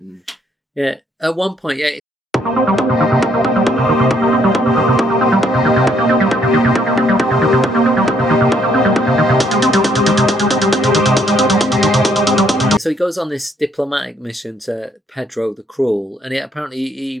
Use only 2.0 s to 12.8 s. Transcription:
2.34 C3, kick
2.45 A#3
2.56 C4
2.67 G3
2.78 C4, kick
2.89 C3
3.00 D#3
3.11 C3
3.23 A#3, kick
3.34 A#3
3.45 C4, kick
3.56 G3
3.67 C4, kick
3.78 C3
3.89 D#3
4.00 C3
4.11 C3, kick
4.22 A#3
4.33 C4
4.44 G3
4.55 C4, kick
4.66 C3
4.77 D#3
4.88 C3
4.99 A#3, kick
5.10 A#3
5.21 C4
5.32 G3
5.43 C4, kick
5.54 C3
5.65 D#3
5.76 C3
5.87 C3, kick
5.98 A#3
6.09 C4
6.20 G3
6.31 C4, kick
6.42 C3
6.53 D#3
6.64 C3
6.75 A#3, kick
6.86 A#3
6.97 C4, kick
7.08 G3
7.20 C4, kick
7.31 C3
7.42 D#3
7.53 C3
7.64 C3, kick
7.75 A#3
7.86 C4
7.97 G3
8.08 C4, kick
8.19 C3
8.30 D#3
8.41 C3
8.52 A#3, kick
8.63 A#3
8.74 C4
8.85 G3
8.96 C4, kick
9.07 C3
9.18 D#3
9.29 C3
9.40 C3, kick, closed hi-hat
9.51 G#3, closed hi-hat
9.62 C4, closed hi-hat
9.73 G3, closed hi-hat
9.84 C4, kick, closed hi-hat
9.95 C3, closed hi-hat
10.06 D#3, closed hi-hat
10.17 C3, closed hi-hat
10.28 G#3, kick, closed hi-hat
10.39 G#3, closed hi-hat
10.50 C4, kick, closed hi-hat
10.61 G3, closed hi-hat
10.73 C4, kick, closed hi-hat
10.84 C3, closed hi-hat
10.95 D#3, closed hi-hat
11.06 C3, closed hi-hat
11.17 C3, kick, closed hi-hat
11.28 G#3, closed hi-hat
11.39 C4, closed hi-hat
11.50 G3, closed hi-hat
11.61 C4, kick, closed hi-hat
11.72 C3, closed hi-hat
11.83 D#3, closed hi-hat
11.94 C3, closed hi-hat
12.05 G#3, kick, closed hi-hat
12.16 G#3, closed hi-hat
12.27 C4, closed hi-hat
12.38 G3, closed hi-hat
12.49 C4, kick, closed hi-hat
12.60 C3, closed hi-hat
12.71 D#3, closed hi-hat

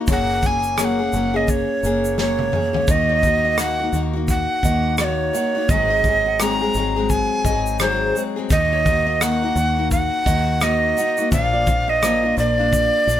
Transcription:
0.07 F#1 F#3 A#3 C#4 G#4, kick, shaker
0.12 F#5
0.42 F#3 A#3 C#4, kick, shaker
0.46 G#4 G#5
0.63 shaker
0.78 F#3 A#3 C#4 G#4 G#5, cross-stick, shaker
0.85 F#5
0.99 A#3 C#4 G#4
1.13 F#1 F#3 A#3 C#4, shaker
1.17 G#4
1.34 A#3 C#4 G#4 D#5
1.48 C#5, kick, shaker
1.83 F#1 F#3 A#3 C#4 G#4, shaker
2.05 shaker
2.18 F#3 A#3 C#4 G#4 C#5, snare
2.39 high tom
2.52 F#3 A#3 C#4 G#4, mid tom
2.73 A#3 C#4 G#4, floor tom
2.88 D#2 D#3 A#3 D#4 F#4 D#5, kick, shaker
3.09 C#5
3.23 D#3 A#3 D#4 F#4, kick, shaker
3.45 D#5
3.58 D#3 A#3 D#4 F#4 F#5, cross-stick, shaker
3.80 A#3 D#4 F#4
3.93 D#2 D#3 A#3 D#4 F#4, shaker
4.13 A#3 D#4 F#4
4.28 F#5, kick, shaker
4.63 D#2 D#3 A#3 D#4 F#4 D#5, kick, shaker
4.98 D#3 A#3 D#4 F#4 D5, cross-stick, shaker
5.04 C#5
5.33 D#3 A#3 D#4 F#4 F#5, shaker
5.55 A#3 D#4 F#4
5.69 G#1 G#2 D#3 F#3 G#3 C4 D#5, kick, shaker
5.73 G#4
5.90 D#5
6.04 F#3 G#3 C4, kick, shaker
6.08 G#4
6.26 F#5
6.40 G#2 D#3 F#3 G#3 C4 G#4 A#5, cross-stick, shaker
6.62 F#3 G#3 C4 G#4
6.74 G#1 F#3 G#3, shaker
6.78 C4 G#4
6.96 F#3 G#3 C4 G#4
7.10 G#5, kick, shaker
7.45 G#1 F#3 G#3 C4 D#5, kick, shaker
7.50 G#4
7.66 shaker
7.79 G#2 D#3 F#3 G#3 C4 G#4 C5, cross-stick, shaker
8.15 F#3 G#3 C4 G#4, shaker
8.36 F#3 G#3 C4 G#4
8.50 D#2 D#3 A#3 D#4 F#4 D#5, kick, shaker
8.73 C#5
8.85 D#3 A#3 D#4 F#4, kick, shaker
9.07 D#5
9.21 D#3 A#3 D#4 F#4 F#5, cross-stick, shaker
9.42 A#3 D#4 F#4
9.55 D#2 D#3 A#3 D#4 F#4, shaker
9.77 A#3 D#4 F#4
9.91 F#5, kick, shaker
10.26 D#2 D#3 A#3 D#4 F#4 D#5, kick, shaker
10.61 D#3 A#3 D#4 F#4 D#5, cross-stick, shaker
10.97 D#3 A#3 D#4 F#4 F#5, shaker
11.17 A#3 D#4 F#4, shaker
11.32 A#1 A#2 F3 A#3 D4 F4 F5, kick, shaker
11.53 D5
11.67 F3 A#3 D4, kick, shaker
11.71 F4
11.88 D#5 F5
12.03 A#2 F3 A#3 D4 F4, cross-stick, shaker
12.23 A#3 D4 F4
12.37 A#1 F3 A#3 D4 F4 D5, shaker
12.58 A#3 D4 F4
12.73 kick, shaker
13.06 A#1 F3 A#3 D4 F4 D5, shaker

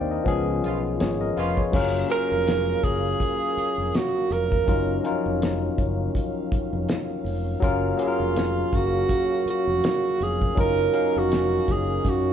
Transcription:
Already playing: D#2 C3 D#3 A#3 C4 D4 D#4 A#4 C5 D5 D#5 F5 G5
0.11 A#4 D#5
0.24 C#2 C#3 F3 G#3 B3 C#4 F4 G#4, kick, closed hi-hat
0.63 B1 C#3 F3 B3 F4, closed hi-hat
1.00 G#1 G#4 C#5, snare, closed hi-hat
1.21 A#4 D#5
1.37 F1 C#3 F3 B3 F4 B4 F5, closed hi-hat
1.57 G#4 C#5, kick
1.72 F#1 C#3 F#3 A#3 C#4 F4 F5, kick, crash
1.76 A#4
2.09 F#3 A#3 C#4 F4 A#4, closed hi-hat
2.32 F1
2.47 snare, closed hi-hat
2.84 F#1 G#4, kick, closed hi-hat
3.20 kick, closed hi-hat
3.57 muted fingered electric bass stroke, closed hi-hat
3.78 F1
3.95 F#4, snare, closed hi-hat
4.30 F1 A#4, closed hi-hat
4.52 kick
4.66 F#1 D#3 F#3 C#4 D#4 F4 A#4 F5, kick, closed hi-hat
5.03 F3 C#4 D#4 F4 A#4, closed hi-hat
5.09 F#3
5.26 F1
5.42 snare, closed hi-hat
5.78 F#1, kick, closed hi-hat
6.15 kick, closed hi-hat
6.52 muted fingered electric bass stroke, kick, closed hi-hat
6.73 F1
6.89 snare, closed hi-hat
7.24 F1, open hi-hat
7.60 F#1 C#3 F#3 A#3 C#4 F4 A#4, kick, closed hi-hat
7.97 F#3 A#3 C#4 F5, closed hi-hat
8.02 F4 G#4
8.08 A#4
8.20 F1
8.36 snare, closed hi-hat
8.73 F#1 F#4, kick, closed hi-hat
9.09 kick, closed hi-hat
9.46 muted fingered electric bass stroke, closed hi-hat
9.50 F#4
9.67 F1
9.84 snare, closed hi-hat
10.20 F1 G#4, closed hi-hat
10.42 kick
10.55 F#1 D#3 F#3 A#3 C#4 D#4 F4 A#4, kick, closed hi-hat
10.60 A#4
10.92 F#3 C#4 D#4 A#4 F5, closed hi-hat
11.16 F1 F#4
11.32 snare, closed hi-hat
11.68 F#1 G#4, kick, closed hi-hat
12.05 F#2, kick, closed hi-hat
12.09 F#4

